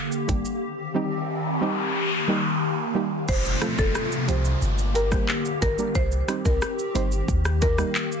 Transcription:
0.00 0.61 D3 medium
0.00 0.61 A#3 medium
0.00 3.25 G4 medium
0.12 shaker soft
0.28 0.42 G1 loud
0.28 0.42 G3 medium
0.28 0.42 A#3 medium
0.28 0.42 D4 medium
0.28 0.42 G4 loud
0.28 kick medium
0.28 closed hi-hat medium
0.28 shaker medium
0.45 shaker medium
0.62 3.26 D#3 medium
0.62 1.94 C4 medium
0.62 noise sweep medium
0.94 1.08 G3 medium
0.94 1.08 C4 medium
0.94 1.09 D#4 medium
0.94 1.09 G4 medium
1.61 1.75 G3 medium
1.61 1.75 C4 medium
1.61 1.75 D#4 medium
1.61 1.76 G4 medium
1.95 3.27 A#3 medium
2.28 2.41 G3 medium
2.28 2.42 A#3 medium
2.28 2.42 D#4 medium
2.28 2.42 G4 loud
2.94 3.08 G3 medium
2.94 3.08 A#3 medium
2.94 3.09 D#4 medium
2.94 3.09 G4 medium
3.28 3.56 F1 loud
3.28 4.61 C3 medium
3.28 4.61 A3 medium
3.28 4.61 F4 medium
3.28 3.42 C5 medium
3.28 kick loud
3.28 crash loud
3.28 downlifter medium
3.28 shaker medium
3.45 shaker medium
3.61 3.75 F3 medium
3.61 3.75 A3 medium
3.61 3.75 C4 medium
3.61 3.75 F4 medium
3.61 3.76 A4 medium
3.61 cross-stick loud
3.61 closed hi-hat medium
3.61 shaker medium
3.79 3.92 F1 loud
3.79 4.05 A4 medium
3.79 kick medium
3.79 shaker medium
3.95 cross-stick medium
3.95 shaker medium
4.12 shaker medium
4.28 4.56 C2 loud
4.28 4.42 F3 medium
4.28 4.42 A3 medium
4.28 4.42 C4 medium
4.28 4.42 F4 medium
4.28 4.42 G4 medium
4.28 4.55 C5 medium
4.28 closed hi-hat medium
4.28 shaker medium
4.45 shaker medium
4.62 5.16 G1 loud
4.62 5.94 D3 medium
4.62 5.94 A#3 medium
4.62 5.94 G4 medium
4.62 shaker medium
4.78 shaker medium
4.94 5.01 G4 medium
4.94 5.08 A#4 medium
4.94 5.02 A#4 medium
4.94 closed hi-hat medium
4.94 shaker soft
5.11 5.25 G3 medium
5.11 5.25 A#3 medium
5.11 5.25 D4 medium
5.11 5.25 G4 medium
5.11 5.26 C5 medium
5.11 kick loud
5.11 cross-stick medium
5.11 shaker medium
5.28 clap medium
5.28 shaker medium
5.45 shaker soft
5.61 5.76 G1 loud
5.61 5.68 G4 medium
5.61 5.75 A#4 medium
5.61 5.69 A#4 medium
5.61 kick medium
5.61 closed hi-hat medium
5.61 shaker medium
5.78 5.92 G3 medium
5.78 5.92 A#3 medium
5.78 5.92 D4 medium
5.78 5.92 G4 medium
5.78 5.92 A#4 medium
5.78 shaker medium
5.95 6.22 C2 loud
5.95 8.20 D#3 medium
5.95 7.27 C4 medium
5.95 8.20 G4 medium
5.95 6.08 C5 loud
5.95 kick loud
5.95 shaker medium
6.12 shaker medium
6.28 6.42 G3 medium
6.28 6.42 C4 medium
6.28 6.42 D#4 medium
6.28 6.42 G4 medium
6.28 6.42 C5 medium
6.28 cross-stick loud
6.28 closed hi-hat medium
6.28 shaker medium
6.45 6.59 C2 medium
6.45 6.72 A#4 medium
6.45 kick medium
6.45 shaker medium
6.62 cross-stick loud
6.62 shaker medium
6.79 shaker medium
6.94 7.22 G1 loud
6.94 7.08 G3 medium
6.94 7.08 C4 medium
6.94 7.09 D#4 medium
6.94 7.09 G4 medium
6.94 7.22 C5 medium
6.94 7.09 C5 medium
6.94 closed hi-hat medium
6.94 shaker medium
7.12 shaker medium
7.28 7.83 D#2 loud
7.28 8.20 A#3 medium
7.28 kick loud
7.28 shaker medium
7.45 cross-stick medium
7.45 shaker medium
7.61 7.68 G4 medium
7.61 7.75 A#4 medium
7.61 7.69 A#4 medium
7.61 kick loud
7.61 closed hi-hat medium
7.61 shaker medium
7.78 7.92 G3 medium
7.78 7.92 A#3 medium
7.78 7.92 D#4 medium
7.78 7.92 G4 medium
7.78 7.92 A#4 medium
7.78 cross-stick medium
7.78 shaker medium
7.95 clap medium
7.95 shaker medium
8.12 shaker medium

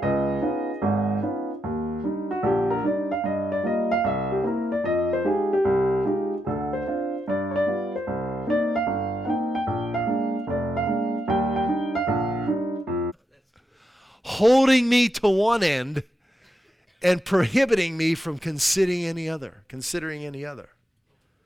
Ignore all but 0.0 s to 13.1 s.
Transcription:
0.02 0.37 C#2 medium
0.02 1.19 G#4 medium
0.02 1.19 B4 medium
0.02 1.19 D#5 medium
0.41 0.69 B3 medium
0.41 0.70 C#4 medium
0.41 0.70 D#4 medium
0.41 0.70 F4 medium
0.82 1.17 G#1 medium
0.82 1.17 G#2 medium
1.22 1.50 B3 medium
1.22 1.50 C#4 soft
1.22 1.50 D#4 soft
1.22 1.50 F4 medium
1.64 1.98 D#2 medium
2.04 2.31 G3 medium
2.04 2.31 D4 soft
2.04 2.31 D#4 medium
2.31 2.43 F#4 medium
2.43 2.78 A#1 medium
2.43 2.78 D3 medium
2.43 2.70 G4 medium
2.70 2.83 A#4 medium
2.83 3.11 G3 medium
2.83 3.11 D4 soft
2.83 3.11 D#4 medium
2.83 3.10 D5 medium
3.11 3.24 F5 medium
3.24 3.58 G2 medium
3.24 3.50 D#5 medium
3.52 3.64 D5 medium
3.63 3.91 G3 soft
3.63 3.92 A#3 medium
3.63 3.92 F4 medium
3.63 3.91 D#5 medium
3.91 4.04 F5 loud
4.04 4.39 C2 medium
4.04 4.31 E5 medium
4.32 4.45 G4 medium
4.44 4.72 A#3 medium
4.44 4.72 C4 soft
4.44 4.72 E4 medium
4.44 4.71 A#4 medium
4.72 4.85 D5 medium
4.84 5.19 F2 medium
4.84 5.10 D#5 medium
5.13 5.25 C5 medium
5.24 5.52 G#3 soft
5.24 5.52 D#4 soft
5.24 5.53 F4 soft
5.24 5.52 G4 medium
5.24 5.52 G#4 medium
5.53 6.02 G4 medium
5.65 6.00 C2 medium
6.05 6.32 G#3 soft
6.05 6.33 D#4 soft
6.05 6.33 F4 soft
6.05 6.33 G4 medium
6.45 6.81 D2 medium
6.45 6.81 D3 medium
6.45 6.47 G#4 soft
6.49 6.73 A4 medium
6.73 7.23 C5 medium
6.86 7.14 C4 soft
6.86 7.14 D4 medium
6.86 7.14 F4 medium
7.28 7.61 G2 medium
7.28 7.53 D5 medium
7.56 7.91 D5 medium
7.67 7.94 G3 soft
7.67 7.94 B3 soft
7.67 7.94 F4 soft
7.96 8.44 C5 medium
8.07 8.41 C2 medium
8.47 8.74 A#3 soft
8.47 8.74 C4 soft
8.47 8.75 D#4 medium
8.47 8.74 D5 medium
8.76 9.24 F5 medium
8.87 9.21 G1 medium
9.25 9.54 A#3 soft
9.25 9.54 C4 soft
9.25 9.54 D#4 medium
9.25 9.28 F#5 soft
9.30 9.53 G5 medium
9.55 9.91 G5 medium
9.67 10.01 A#1 medium
9.94 10.44 F5 medium
10.07 10.34 G#3 medium
10.07 10.35 A#3 soft
10.07 10.35 D4 medium
10.47 10.82 F1 medium
10.47 10.74 D5 medium
10.77 11.25 F5 medium
10.87 11.14 G#3 medium
10.87 11.15 A#3 soft
10.87 11.15 D4 medium
11.28 11.62 D#2 medium
11.28 11.62 G3 medium
11.28 11.54 G5 medium
11.56 11.92 G5 medium
11.67 11.95 G3 soft
11.67 11.95 D4 soft
11.67 11.95 D#4 medium
11.95 12.45 F5 medium
12.07 12.42 A#1 medium
12.07 12.42 D3 medium
12.47 12.75 G3 soft
12.47 12.75 D4 soft
12.47 12.75 D#4 medium
12.87 13.12 F2 medium

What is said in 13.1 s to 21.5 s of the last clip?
holding me to one end and prohibiting me from considering any other, considering any other.